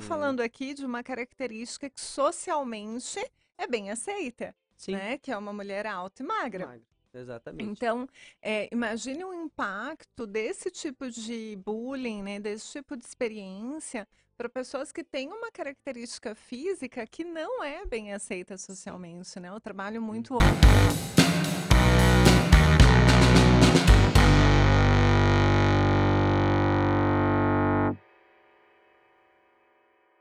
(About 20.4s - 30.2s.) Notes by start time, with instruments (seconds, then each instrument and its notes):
20.63 picked electric bass G1, kick, open hi-hat
20.90 open hi-hat
21.17 snare, open hi-hat
21.44 open hi-hat
21.71 picked electric bass B1, kick, open hi-hat
21.99 open hi-hat
22.25 snare, open hi-hat
22.52 picked electric bass D#2, kick, open hi-hat
22.80 picked electric bass B1, kick, snare
23.08 snare
23.21 snare
23.35 snare
23.62 snare
23.75 snare
23.87 picked electric bass G1, kick, ride
24.15 picked electric bass G1, kick, ride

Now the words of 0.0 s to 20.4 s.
falando aqui de uma característica que socialmente é bem aceita, Sim. né? Que é uma mulher alta e magra. magra. Exatamente. Então, é, imagine o impacto desse tipo de bullying, né, desse tipo de experiência para pessoas que têm uma característica física que não é bem aceita socialmente, né? Eu trabalho muito uhum.